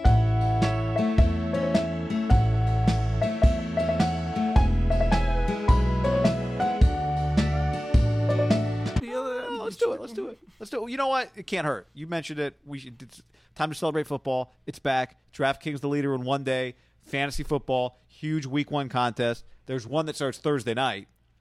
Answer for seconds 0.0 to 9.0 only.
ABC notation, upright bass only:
X:1
M:4/4
L:1/8
Q:"Swing" 1/4=106
K:A
V:1 name="Upright bass" clef=bass
A,,,4 E,,4 | A,,,4 E,,4 | E,,,4 B,,,4 | D,,4 A,,,4 |]